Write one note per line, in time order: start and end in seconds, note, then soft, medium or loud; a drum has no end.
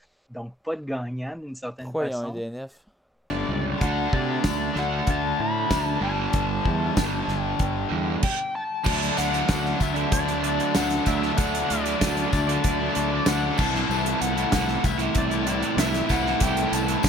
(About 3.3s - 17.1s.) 3.30 3.42 G1 medium
3.30 3.78 G2 medium
3.30 3.77 D3 medium
3.30 3.80 D3 medium
3.30 3.80 G3 medium
3.30 3.81 G3 medium
3.30 3.84 D4 medium
3.30 3.64 D5 medium
3.49 3.73 C#2 medium
3.81 4.06 D2 loud
3.81 4.74 D3 medium
3.81 4.76 A3 medium
3.81 4.74 D4 medium
3.81 4.14 F#5 loud
3.81 kick loud
3.81 closed hi-hat medium
4.13 4.37 C3 medium
4.13 4.79 D5 loud
4.13 kick medium
4.44 4.69 D2 medium
4.44 kick medium
4.44 snare loud
4.44 closed hi-hat medium
4.44 tambourine medium
4.74 5.00 D2 medium
4.74 5.68 D3 medium
4.74 5.71 A3 medium
4.74 5.73 D4 medium
4.74 snare soft
4.79 5.10 F#5 loud
5.07 5.32 D2 medium
5.07 5.39 A5 loud
5.07 kick loud
5.07 closed hi-hat medium
5.40 5.64 A2 medium
5.40 5.85 B5 loud
5.69 5.95 D2 medium
5.69 6.00 D3 medium
5.69 6.01 A3 medium
5.69 6.02 D4 medium
5.69 kick medium
5.69 snare loud
5.69 closed hi-hat medium
5.69 tambourine medium
5.85 6.00 A5 loud
6.01 6.26 G1 medium
6.01 6.94 G2 medium
6.01 6.96 D3 medium
6.01 7.43 A5 medium
6.05 6.97 G3 loud
6.33 6.58 G1 loud
6.33 kick loud
6.33 closed hi-hat medium
6.65 6.89 E2 medium
6.65 kick medium
6.95 7.21 G1 medium
6.95 7.89 G2 medium
6.95 7.90 D3 medium
6.95 7.88 G3 medium
6.95 kick medium
6.95 snare loud
6.95 closed hi-hat medium
6.95 tambourine medium
7.28 7.52 G1 medium
7.28 snare soft
7.43 8.20 G5 medium
7.59 7.84 G1 medium
7.59 kick loud
7.59 closed hi-hat medium
7.89 8.15 E2 medium
7.89 8.22 G2 medium
7.89 8.21 D3 medium
7.89 8.20 G3 medium
8.23 8.53 G5 loud
8.23 kick loud
8.23 crash loud
8.55 9.18 A5 loud
8.84 9.10 D2 loud
8.84 9.46 D3 medium
8.84 9.33 F#3 loud
8.84 9.32 A3 medium
8.84 9.30 D4 loud
8.84 kick loud
8.84 crash loud
8.84 tambourine medium
9.03 closed hi-hat medium
9.17 9.41 D2 loud
9.17 9.48 D3 medium
9.17 9.49 F#3 medium
9.17 9.50 A3 medium
9.17 9.49 F#5 loud
9.17 closed hi-hat medium
9.17 tambourine medium
9.21 9.51 D4 medium
9.31 9.48 F#3 medium
9.31 9.49 A3 medium
9.31 9.49 D4 medium
9.31 closed hi-hat soft
9.47 9.72 D2 medium
9.47 9.78 D3 medium
9.47 9.66 F#3 medium
9.47 9.64 A3 medium
9.47 9.62 D4 medium
9.47 9.82 F#5 medium
9.47 kick medium
9.47 snare loud
9.47 closed hi-hat loud
9.47 tambourine medium
9.63 9.79 F#3 medium
9.63 9.80 A3 medium
9.63 9.79 D4 medium
9.63 snare soft
9.79 10.04 D2 medium
9.79 10.27 D3 medium
9.79 9.96 F#3 medium
9.79 9.97 A3 medium
9.79 9.96 D4 medium
9.79 10.12 E5 medium
9.79 muted overdriven electric guitar stroke soft
9.79 kick medium
9.79 closed hi-hat medium
9.79 tambourine medium
9.94 10.27 F#3 medium
9.94 10.27 A3 medium
9.94 10.24 D4 medium
9.94 muted overdriven electric guitar stroke medium
9.94 closed hi-hat soft
10.12 10.59 D2 medium
10.12 10.77 D5 loud
10.12 kick loud
10.12 closed hi-hat loud
10.25 10.40 F#3 medium
10.25 10.42 A3 medium
10.25 10.42 D4 medium
10.25 closed hi-hat soft
10.40 10.72 D3 medium
10.40 10.74 F#3 medium
10.40 10.75 A3 medium
10.40 10.75 D4 medium
10.40 closed hi-hat medium
10.45 10.74 D3 medium
10.45 10.60 F#3 medium
10.45 10.61 A3 medium
10.45 10.59 D4 medium
10.60 muted overdriven electric guitar stroke soft
10.60 closed hi-hat soft
10.73 10.99 D2 medium
10.73 11.03 D3 loud
10.73 10.91 F#3 loud
10.73 10.91 A3 loud
10.73 10.88 D4 loud
10.73 11.05 F#5 loud
10.73 snare loud
10.73 closed hi-hat loud
10.73 tambourine loud
10.89 11.04 F#3 medium
10.89 11.07 A3 medium
10.89 11.06 D4 medium
10.89 snare soft
10.89 closed hi-hat soft
11.04 11.30 D2 medium
11.04 11.35 D3 medium
11.04 11.23 F#3 medium
11.04 11.22 A3 medium
11.04 11.20 D4 medium
11.04 11.39 E5 medium
11.04 kick medium
11.04 closed hi-hat medium
11.04 tambourine medium
11.21 11.36 F#3 medium
11.21 11.38 A3 medium
11.21 11.38 D4 medium
11.21 snare soft
11.36 11.61 D2 loud
11.36 11.97 D3 medium
11.36 11.86 F#3 medium
11.36 11.85 A3 medium
11.36 11.82 D4 loud
11.36 11.70 F#5 loud
11.36 kick loud
11.36 closed hi-hat loud
11.40 tambourine medium
11.55 closed hi-hat medium
11.69 11.93 D2 medium
11.69 12.00 D3 medium
11.69 12.02 F#3 medium
11.69 12.04 A3 medium
11.69 12.04 D4 medium
11.69 12.28 D5 medium
11.69 closed hi-hat medium
11.84 11.98 F#3 medium
11.84 12.01 A3 medium
11.84 12.01 D4 medium
11.84 closed hi-hat soft
11.98 12.25 D2 loud
11.98 12.31 D3 loud
11.98 12.18 F#3 loud
11.98 12.18 A3 medium
11.98 12.15 D4 loud
11.98 kick medium
11.98 snare loud
11.98 closed hi-hat loud
11.98 tambourine medium
12.16 12.31 F#3 medium
12.16 12.32 A3 medium
12.16 12.31 D4 medium
12.16 closed hi-hat soft
12.32 12.56 D2 medium
12.32 12.79 D3 medium
12.32 12.48 F#3 medium
12.32 12.49 A3 medium
12.32 13.30 D5 loud
12.32 muted overdriven electric guitar stroke soft
12.32 kick medium
12.32 closed hi-hat medium
12.32 tambourine medium
12.36 12.47 D4 medium
12.47 12.81 F#3 medium
12.47 12.80 A3 medium
12.47 12.78 D4 medium
12.47 muted overdriven electric guitar stroke medium
12.47 closed hi-hat medium
12.64 12.87 D2 loud
12.64 kick loud
12.64 closed hi-hat loud
12.79 12.95 F#3 medium
12.79 12.97 A3 medium
12.79 12.97 D4 medium
12.95 13.19 D2 medium
12.95 13.25 D3 medium
12.95 13.27 F#3 medium
12.95 13.29 A3 medium
12.95 13.29 D4 medium
12.95 closed hi-hat medium
13.12 muted overdriven electric guitar stroke soft
13.26 13.50 D2 medium
13.26 13.56 D3 medium
13.26 13.45 F#3 medium
13.26 13.45 A3 loud
13.26 13.58 F#5 loud
13.26 snare loud
13.26 closed hi-hat loud
13.26 tambourine medium
13.31 13.42 D4 loud
13.43 13.58 F#3 medium
13.43 13.60 A3 medium
13.43 13.56 D4 medium
13.58 13.82 C2 loud
13.58 16.07 A2 medium
13.58 13.89 C3 medium
13.58 13.77 E3 medium
13.58 13.75 A3 loud
13.58 13.74 E4 loud
13.58 14.21 A5 loud
13.58 kick loud
13.58 tambourine medium
13.58 crash loud
13.74 13.90 E3 medium
13.74 13.91 A3 medium
13.74 13.92 E4 medium
13.74 snare soft
13.89 14.13 C2 loud
13.89 14.51 C3 medium
13.89 14.40 E3 loud
13.89 14.38 A3 loud
13.89 14.36 E4 loud
13.89 tambourine medium
14.06 closed hi-hat medium
14.20 14.44 C2 loud
14.20 14.51 C3 medium
14.20 14.52 E3 medium
14.20 14.53 A3 medium
14.20 14.54 E4 medium
14.20 14.50 F#5 medium
14.20 closed hi-hat medium
14.36 14.54 A3 medium
14.36 14.54 E4 medium
14.36 closed hi-hat soft
14.40 14.53 E3 medium
14.52 14.76 C2 loud
14.52 14.83 C3 medium
14.52 14.70 E3 loud
14.52 14.68 A3 loud
14.52 14.66 E4 loud
14.52 14.85 F#5 loud
14.52 kick medium
14.52 snare loud
14.52 closed hi-hat loud
14.52 tambourine medium
14.67 14.83 E3 medium
14.67 14.84 A3 medium
14.67 14.84 E4 medium
14.67 snare soft
14.83 15.07 C2 medium
14.83 15.31 C3 medium
14.83 15.00 E3 medium
14.83 15.01 A3 medium
14.83 15.00 E4 medium
14.83 15.14 E5 medium
14.83 muted overdriven electric guitar stroke soft
14.83 kick medium
14.83 closed hi-hat medium
14.83 tambourine medium
14.98 15.32 E3 medium
14.98 15.32 A3 medium
14.98 15.28 E4 medium
14.98 muted overdriven electric guitar stroke medium
14.98 closed hi-hat soft
15.15 15.62 C2 medium
15.15 15.79 D5 loud
15.15 kick loud
15.15 closed hi-hat medium
15.30 15.45 E3 medium
15.30 15.47 A3 medium
15.30 15.47 E4 medium
15.30 closed hi-hat soft
15.45 15.74 C3 medium
15.45 15.75 E3 medium
15.45 15.77 A3 medium
15.45 15.77 E4 medium
15.45 closed hi-hat medium
15.62 muted overdriven electric guitar stroke medium
15.62 closed hi-hat soft
15.75 16.00 C2 medium
15.75 16.06 C3 medium
15.75 15.93 E3 medium
15.75 15.93 A3 loud
15.75 15.90 E4 loud
15.75 snare loud
15.75 closed hi-hat loud
15.75 tambourine loud
15.80 16.11 E5 loud
15.91 16.08 E3 medium
15.91 16.09 A3 medium
15.91 16.10 E4 medium
15.91 snare soft
15.91 closed hi-hat soft
16.07 16.33 C2 medium
16.07 17.09 A2 medium
16.07 16.37 C3 medium
16.07 16.24 E3 medium
16.07 16.23 A3 medium
16.07 16.21 E4 medium
16.07 kick medium
16.07 closed hi-hat medium
16.07 tambourine medium
16.11 16.42 F#5 medium
16.22 16.37 E3 medium
16.22 16.40 A3 medium
16.22 16.40 E4 medium
16.26 16.43 A3 medium
16.26 16.43 E4 medium
16.26 snare soft
16.38 16.64 C2 medium
16.38 17.00 C3 medium
16.38 16.87 E3 loud
16.38 16.87 A3 loud
16.38 16.84 E4 loud
16.38 kick loud
16.38 closed hi-hat loud
16.38 tambourine medium
16.43 16.74 G5 loud
16.57 closed hi-hat medium
16.72 16.95 C2 medium
16.72 17.04 C3 medium
16.72 17.05 E3 medium
16.72 17.07 A3 medium
16.72 17.06 E4 medium
16.72 17.09 A5 loud
16.72 closed hi-hat medium
16.72 tambourine medium
16.86 17.01 E3 medium
16.86 17.03 A3 medium
16.86 17.03 E4 medium
16.86 closed hi-hat soft
17.01 17.09 C2 loud
17.01 17.09 C3 medium
17.01 17.09 E3 medium
17.01 17.09 A3 loud
17.01 17.09 E4 medium
17.01 kick medium
17.01 snare loud
17.01 closed hi-hat loud
17.01 tambourine loud